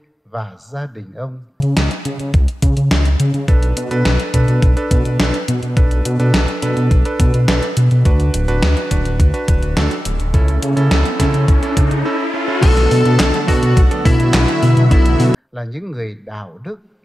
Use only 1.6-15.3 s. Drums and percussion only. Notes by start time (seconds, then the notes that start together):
1.62 closed hi-hat
1.77 snare, closed hi-hat
1.91 closed hi-hat
2.05 closed hi-hat
2.20 closed hi-hat
2.34 kick, closed hi-hat
2.48 closed hi-hat
2.62 kick, closed hi-hat
2.77 closed hi-hat
2.91 snare, closed hi-hat
3.05 closed hi-hat
3.20 closed hi-hat
3.34 closed hi-hat
3.48 kick, closed hi-hat
3.63 closed hi-hat
3.77 closed hi-hat
3.91 closed hi-hat
4.05 snare, closed hi-hat
4.20 closed hi-hat
4.34 kick, closed hi-hat
4.48 closed hi-hat
4.62 kick, closed hi-hat
4.77 closed hi-hat
4.91 kick, closed hi-hat
5.05 closed hi-hat
5.20 snare, closed hi-hat
5.34 closed hi-hat
5.48 closed hi-hat
5.63 closed hi-hat
5.77 kick, closed hi-hat
5.91 closed hi-hat
6.05 closed hi-hat
6.20 closed hi-hat
6.34 snare, closed hi-hat
6.48 closed hi-hat
6.62 closed hi-hat
6.77 closed hi-hat
6.91 kick, closed hi-hat
7.05 closed hi-hat
7.20 kick, closed hi-hat
7.34 closed hi-hat
7.48 snare, closed hi-hat
7.62 closed hi-hat
7.77 closed hi-hat
7.91 closed hi-hat
8.05 kick, closed hi-hat
8.20 closed hi-hat
8.34 closed hi-hat
8.48 closed hi-hat
8.62 snare, closed hi-hat
8.77 closed hi-hat
8.91 kick, closed hi-hat
9.05 closed hi-hat
9.20 kick, closed hi-hat
9.34 closed hi-hat
9.48 kick, closed hi-hat
9.63 closed hi-hat
9.77 snare, closed hi-hat
9.91 closed hi-hat
10.05 closed hi-hat
10.20 closed hi-hat
10.34 kick, closed hi-hat
10.48 closed hi-hat
10.62 closed hi-hat
10.77 closed hi-hat
10.91 snare, closed hi-hat
11.06 closed hi-hat
11.20 kick, snare, closed hi-hat
11.34 closed hi-hat
11.48 kick, closed hi-hat
11.63 closed hi-hat
11.77 kick, closed hi-hat
11.91 closed hi-hat
12.63 kick, closed hi-hat, crash
12.77 snare, closed hi-hat
12.91 open hi-hat
13.05 closed hi-hat
13.20 snare, clap, closed hi-hat
13.34 closed hi-hat
13.48 kick, open hi-hat
13.63 closed hi-hat
13.77 kick, closed hi-hat
13.91 closed hi-hat
14.05 kick, open hi-hat
14.20 closed hi-hat
14.34 snare, clap, closed hi-hat
14.48 closed hi-hat
14.63 open hi-hat
14.77 closed hi-hat
14.91 kick, closed hi-hat
15.06 closed hi-hat
15.20 open hi-hat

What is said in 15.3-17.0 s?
là những người đạo đức,